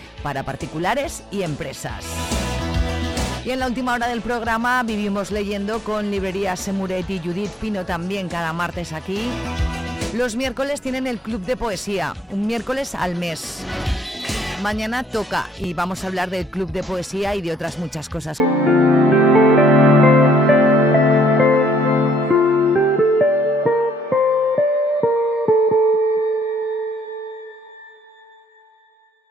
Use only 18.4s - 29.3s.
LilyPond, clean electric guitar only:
\new Staff \with { instrumentName = "Clean electric guitar" } { \time 4/4 \key d \minor \tempo 4 = 132 r8 f'4 g'8 a'8 d''4 c''8 | r8 d''4 e''4 c''8 r4 | r8 f'4 g'8 a'8 d''4 bes'8 | r8 c''4 d''4 bes'4 a'8 |
a'2. r4 | r1 | }